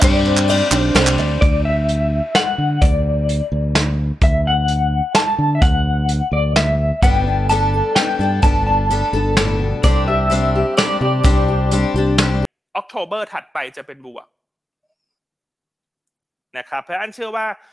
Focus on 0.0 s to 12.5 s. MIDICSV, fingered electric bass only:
0, 0, Header, 1, 2, 480
1, 0, Start_track
1, 0, Tempo, 468019
1, 26, Time_signature, 3, 2, 24, 8
1, 12771, End_track
2, 0, Start_track
2, 0, Title_t, "Fingered electric bass"
2, 0, Program_c, 0, 33
2, 22, Note_on_c, 0, 43, 100
2, 621, Note_off_c, 0, 43, 0
2, 729, Note_on_c, 0, 35, 86
2, 950, Note_off_c, 0, 35, 0
2, 972, Note_on_c, 0, 36, 85
2, 1191, Note_off_c, 0, 36, 0
2, 1215, Note_on_c, 0, 38, 72
2, 1432, Note_off_c, 0, 38, 0
2, 1454, Note_on_c, 0, 38, 85
2, 2254, Note_off_c, 0, 38, 0
2, 2648, Note_on_c, 0, 50, 67
2, 2851, Note_off_c, 0, 50, 0
2, 2887, Note_on_c, 0, 38, 90
2, 3489, Note_off_c, 0, 38, 0
2, 3606, Note_on_c, 0, 38, 83
2, 4209, Note_off_c, 0, 38, 0
2, 4324, Note_on_c, 0, 38, 83
2, 5128, Note_off_c, 0, 38, 0
2, 5523, Note_on_c, 0, 50, 71
2, 5726, Note_off_c, 0, 50, 0
2, 5759, Note_on_c, 0, 38, 94
2, 6365, Note_off_c, 0, 38, 0
2, 6477, Note_on_c, 0, 38, 86
2, 7084, Note_off_c, 0, 38, 0
2, 7201, Note_on_c, 0, 31, 91
2, 8007, Note_off_c, 0, 31, 0
2, 8400, Note_on_c, 0, 43, 69
2, 8606, Note_off_c, 0, 43, 0
2, 8643, Note_on_c, 0, 31, 94
2, 9249, Note_off_c, 0, 31, 0
2, 9362, Note_on_c, 0, 31, 84
2, 9969, Note_off_c, 0, 31, 0
2, 10089, Note_on_c, 0, 36, 85
2, 10895, Note_off_c, 0, 36, 0
2, 11289, Note_on_c, 0, 48, 72
2, 11494, Note_off_c, 0, 48, 0
2, 11531, Note_on_c, 0, 36, 97
2, 12136, Note_off_c, 0, 36, 0
2, 12248, Note_on_c, 0, 36, 86
2, 12771, Note_off_c, 0, 36, 0
2, 12771, End_track
0, 0, End_of_file